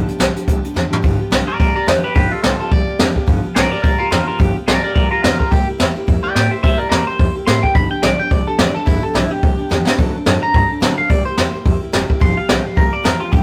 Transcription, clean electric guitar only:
Already playing: D5
1.47 A#4 D5
1.59 A#4 D5
1.75 A#4 D5
1.87 G4 B4
2.04 G4 B4
2.15 G4 B4
2.31 F4 A4
2.42 F4 A4
2.60 F4 A4
2.72 D5
3.55 A#4 D5
3.71 A#4 D5
3.82 A#4 D5
3.98 F4 A#4
4.11 F4 A#4
4.27 F4 A#4
4.39 G4
4.68 A#4 D5
4.83 A#4 D5
4.95 A#4 D5
5.11 F4 A#4
5.22 F4 A#4
5.39 F4 A#4
5.51 G4
6.23 D5 G5
6.35 D5 G5
6.51 C5 E5
6.63 C5 E5
6.78 A#4 D5
6.89 A#4 D5
7.07 C5
7.47 C6
7.63 G5
7.75 B5
7.91 G5
8.03 D5
8.20 G5
8.31 D5
8.47 A4
8.58 D5
8.74 A4
8.86 E4
9.03 A4
9.15 E4
9.31 G4
10.43 A#5
10.98 F5
11.10 D5
11.25 C5
12.22 C6
12.37 F5
12.49 G5
12.66 F5
12.77 A#4
12.93 D5
13.04 A#4
13.20 F4
13.32 G4

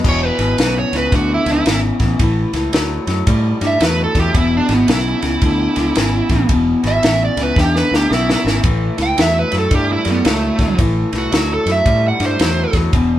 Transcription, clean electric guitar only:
0.04 E2 B2
0.38 E2 B2
0.58 E2 C#3
0.93 E2 C#3
1.12 E2 D3
1.46 E2 D3
1.66 E2 C#3
2.00 E2 C#3
2.20 A2 E3
2.54 A2 E3
2.73 A2 F#3
3.07 A2 F#3
3.27 A2 G3
3.61 A2 G3
3.80 A2 F#3
4.15 A2 F#3
4.34 E2 B2
4.68 E2 B2
4.88 E2 C#3
5.22 E2 C#3
5.42 E2 D3
5.76 E2 D3
5.95 E2 C#3
6.29 E2 C#3
6.49 E2 B2
6.83 E2 B2
7.02 E2 C#3
7.37 E2 C#3
7.56 E2 D3
7.91 E2 D3
8.10 E2 C#3
8.44 E2 C#3
8.64 A2 E3
8.97 A2 E3
9.17 A2 F#3
9.51 A2 F#3
9.71 A2 G3
10.05 A2 G3
10.25 A2 F#3
10.59 A2 F#3
10.78 A2 E3
11.12 A2 E3
11.32 A2 F#3
11.66 A2 F#3
11.86 A2 G3
12.20 A2 G3
12.40 A2 F#3
12.74 A2 F#3
12.94 E2 B2

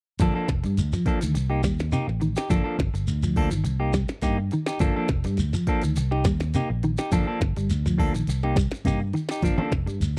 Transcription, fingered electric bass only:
0.20 G1
0.36 muted fingered electric bass stroke
0.48 F1
0.65 G2
0.79 D2
1.06 muted fingered electric bass stroke
1.23 D2
1.36 C2
1.64 D#2
2.08 A1
2.50 G1
2.78 G1
2.94 G1
3.08 D2
3.51 G1
3.64 C2
4.22 G2
4.80 G1
4.96 muted fingered electric bass stroke
5.09 F1
5.25 G2
5.39 D2
5.67 muted fingered electric bass stroke
5.84 D2
5.98 C2
6.25 D#2
6.70 A#1
7.12 G1
7.28 muted fingered electric bass stroke
7.41 G1
7.57 G1
7.70 D2
8.15 A#1
8.28 C2
8.72 muted fingered electric bass stroke
8.85 G2
9.43 G1
9.58 muted fingered electric bass stroke
9.71 F1
9.86 G2
10.00 D2

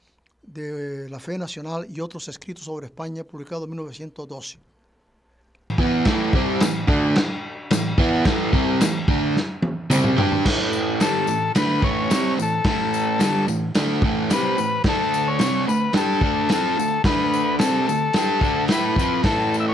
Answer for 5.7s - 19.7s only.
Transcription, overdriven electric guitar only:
5.78 E3 B3 E4
6.07 A2 E3 A3
6.35 C3 G3 C4
6.62 A2 E3
6.87 D3 A3 D4
7.71 A2 E3
7.98 E3 B3 E4
8.26 A2 E3 A3
8.53 C3 G3 C4
8.82 A2 E3
9.09 D3 A3 D4
9.90 C3 G3 C4
10.17 G3 D4 G4
10.45 A2 E3 A3
11.01 G2 D3 G3
11.28 A2 E3
11.55 D3 A3 D4
11.82 A2 E3 A3
12.11 C3 G3 C4
12.38 A2 E3
12.66 A2 E3 A3
13.19 G2 D3 G3
13.48 A2 E3
13.75 D3 A3 D4
14.04 A2 E3 A3
14.31 C3 G3 C4
14.57 A2 E3
14.86 D3 A3 D4
15.40 C3 G3 C4
15.67 D3 A3
15.93 G3 D4 G4
16.21 D3 A3 D4
16.50 F3 C4 F4
16.78 D3 A3
17.06 D3 A3 D4
17.60 C3 G3 C4
17.88 D3 A3
18.15 G3 D4 G4
18.42 D3 A3 D4
18.70 A3 E4 A4
18.98 F3 C4 F4
19.24 A2 E3 A3

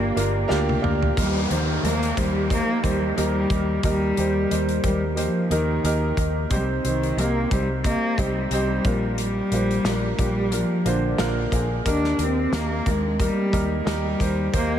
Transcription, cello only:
Already playing: A#3
1.19 G3
1.52 D#3
1.86 A#3
2.19 G3
2.54 A#3
2.86 G3
3.18 G3
3.87 G3
4.87 G3
5.20 F3
5.53 D#3
6.53 G3
6.86 D#3
7.19 A#3
7.52 G3
7.85 A#3
8.18 G3
8.53 G3
9.20 G3
10.19 G3
10.53 F3
10.86 D3
11.89 D4
12.23 C4
12.55 A#3
12.88 G#3
13.22 G3
13.83 G#3
13.90 G3
14.56 A#3

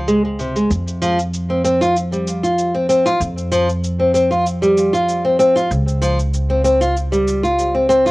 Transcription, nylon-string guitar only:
0.08 G#3
0.25 G#3
0.39 C3
0.56 G#3
1.02 F3
1.50 C4
1.64 C4
1.81 F4
2.12 G3
2.43 F4
2.75 C4
2.89 C4
3.06 F4
3.52 F3
4.00 C4
4.14 C4
4.31 F4
4.62 G3
4.93 F4
5.25 C4
5.39 C4
5.56 F4
6.02 F3
6.50 C4
6.64 C4
6.81 F4
7.12 G3
7.43 F4
7.74 C4
7.89 C4
8.06 F4

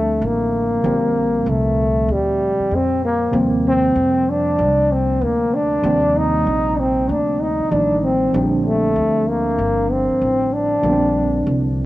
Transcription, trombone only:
Already playing: A3
0.25 A#3
1.49 A3
2.12 G3
2.75 C4
3.05 A#3
3.68 C4
4.30 D4
4.92 C4
5.23 A#3
5.54 D4
6.17 D#4
6.80 C4
7.11 D4
7.41 D#4
7.73 D4
7.99 D4
8.04 C4
8.66 A3
9.29 A#3
9.91 C4
10.53 D4

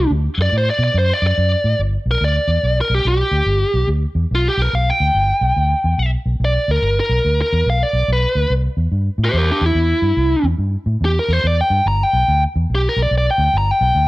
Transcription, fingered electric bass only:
0.10 D2
0.38 F#2
0.52 A2
0.79 B2
0.94 F#2
1.22 F#2
1.38 F#2
1.64 A2
1.79 G1
2.06 B1
2.21 D2
2.48 E2
2.63 B1
2.90 B1
3.05 B1
3.31 D2
3.46 G1
3.74 B1
3.88 D2
4.15 E2
4.31 B1
4.58 B1
4.73 B1
5.00 D2
5.15 G1
5.41 B1
5.57 D2
5.84 E2
5.98 B1
6.26 B1
6.40 B1
6.68 D2
6.82 G1
7.09 B1
7.25 D2
7.53 E2
7.66 B1
7.93 B1
8.08 B1
8.35 D2
8.50 C2
8.77 E2
8.92 G2
9.18 A2
9.33 E2
9.61 E2
9.75 E2
10.02 G2
10.17 C2
10.43 E2
10.58 G2
10.86 A2
11.01 E2
11.29 E2
11.44 E2
11.70 G2
11.86 G1
12.13 B1
12.28 D2
12.56 E2
12.70 B1
12.97 B1
13.11 B1
13.38 D2
13.53 G1
13.81 B1
13.95 D2

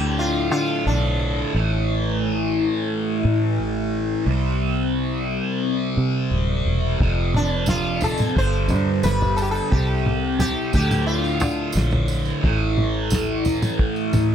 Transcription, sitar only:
Already playing: G4
0.19 F4
0.51 F4
0.87 D4
7.36 D4
7.69 F4
8.04 A4
8.38 C5
9.04 B4
9.36 A4
9.42 G4
9.51 A4
9.71 G4
10.40 G4
10.74 G4
11.06 F4

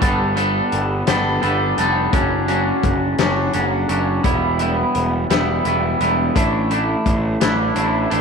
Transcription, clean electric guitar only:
0.00 G3 B3 D4 A4
0.36 G3 B3 D4 A4
1.07 G3 B3 D4 A4
1.42 G3 B3 D4 A4
1.78 G3 B3 D4 A4
2.13 F#3 C#4 D4
2.48 F#3 C#4 D4
3.19 F#3 C#4 D4
3.54 F#3 C#4 D4
3.89 F#3 C#4 D4
4.24 G3 B3 E4
4.60 G3 B3 E4
5.30 G3 B3 E4
5.65 G3 B3 E4
6.00 G3 B3 E4
6.35 A3 D4 E4
6.70 A3 D4 E4
7.41 A3 D4 E4
7.75 A3 D4 E4
8.10 A3 D4 E4

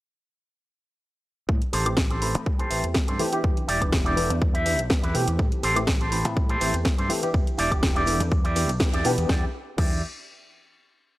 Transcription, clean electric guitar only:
1.73 G4 A4 C5
1.99 muted clean electric guitar stroke
2.10 G4 A4 C5
2.59 G4 A4 C5
3.07 G4 A4 C5
3.32 muted clean electric guitar stroke
3.68 E4 G4 D5
3.92 muted clean electric guitar stroke
4.05 E4 G4 D5
4.54 E4 G4 E5
5.03 E4 G4 B4
5.27 muted clean electric guitar stroke
5.63 G4 A4 C5
6.01 G4 A4 C5
6.49 G4 A4 C5
6.98 G4 A4 C5
7.22 muted clean electric guitar stroke
7.58 E4 G4 D5
7.83 muted clean electric guitar stroke
7.95 E4 G4 D5
8.44 E4 G4 D5
8.93 E4 G4 D5
9.18 muted clean electric guitar stroke
9.30 E4 G4 D5
9.78 E4 G4 D5

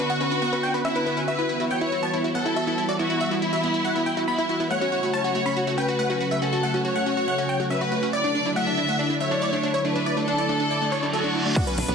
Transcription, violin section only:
0.00 F#4
0.85 E4
1.28 B4
1.71 C#5
2.35 A4
2.99 F#4
3.42 E4
4.28 E4
4.71 C#5
5.13 C#5
5.78 B4
6.42 A4
6.85 C#5
7.71 B4
8.14 D5
8.56 E5
9.21 C#5
9.85 B4
10.28 A4
11.13 F#4

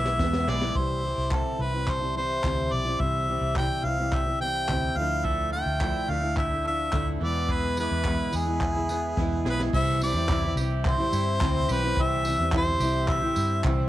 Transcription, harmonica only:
Already playing: E5
0.49 D5
0.76 C5
1.34 A4
1.62 B4
1.90 C5
2.17 C5
2.73 D5
3.00 E5
3.58 G5
3.85 F5
4.14 E5
4.41 G5
4.97 F5
5.25 E5
5.52 G5
6.10 F5
6.38 E5
6.67 E5
7.24 D5
7.52 B4
7.80 B4
8.36 G#4
9.49 B4
9.75 E5
10.03 D5
10.88 C5
11.72 B4
12.02 E5
12.57 C5
13.11 E5

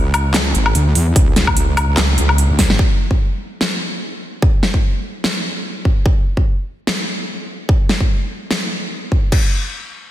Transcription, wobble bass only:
Already playing: C#2
0.55 G#1
0.75 D2
0.95 E2
1.16 C#2
1.36 C#2
1.57 C#2
1.97 C#2
2.18 C#2
2.50 C#2
2.70 G#1

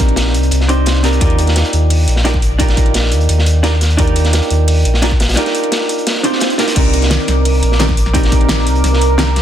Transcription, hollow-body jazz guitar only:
Already playing: C4 D4 D#4 G4 A#4
0.68 C4 D4 D#4 G4 C5
1.03 C4 D4 D#4 G4 A#4
1.20 D4 D#4 F4 G4 A#4
2.24 D4 D#4 F4 G4 A#4
2.58 D4 D#4 F4 G4 A#4
3.63 D4 D#4 F4 G4 A#4
3.97 D4 D#4 F4 G4 A#4
5.02 D4 D#4 F4 G4 A#4
5.36 D4 D#4 F4 G4 A#4
6.23 D4 D#4 F4 G4 C5
6.58 D4 D#4 F4 G4 A#4
6.75 C4 D4 D#4 G4 A#4
7.79 C4 D4 D#4 G4 A#4
8.13 C4 D4 D#4 G4 A#4
9.18 C4 D4 D#4 G4 A#4

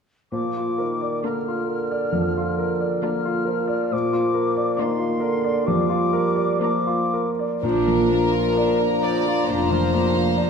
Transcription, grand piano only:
0.32 A#2
0.57 F4
0.78 A#4
1.01 D5
1.24 A#3
1.48 F4
1.68 A#4
1.91 D5
2.13 F3
2.37 F4
2.59 A#4
2.80 D5
3.02 A#3
3.25 F4
3.45 A#4
3.68 D5
3.92 A#2
4.13 F4
4.34 A#4
4.56 D5
4.79 A#3
4.99 F4
5.20 A#4
5.44 D5
5.68 F3
5.89 F4
6.13 A#4
6.36 D5
6.60 A#3
6.87 F4
7.14 A#4
7.39 D5
7.64 A#2
7.88 F3
8.09 A#3
8.32 F4
8.57 D5
8.80 A#4
9.03 D5
9.28 F4
9.49 A#2
9.72 F3
9.94 A#3
10.15 F4
10.36 D5

